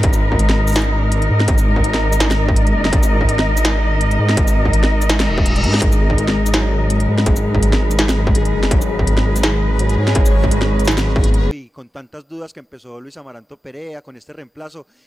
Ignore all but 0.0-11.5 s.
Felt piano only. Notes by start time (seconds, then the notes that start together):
5.82 G#3
6.00 G#4
6.18 G#3
6.54 F#3
6.72 G#3
6.90 G#3
7.08 G#4
7.26 G#3
7.62 F#3
7.81 G#3
7.99 G#3
8.17 G#4
8.35 G#3
8.71 F#3
8.89 G#3
9.07 G#3
9.25 G#4
9.43 G#3
9.79 F#3
9.98 G#3
10.15 G#3
10.34 G#4
10.52 G#3
10.88 F#3
11.06 G#3
11.24 B3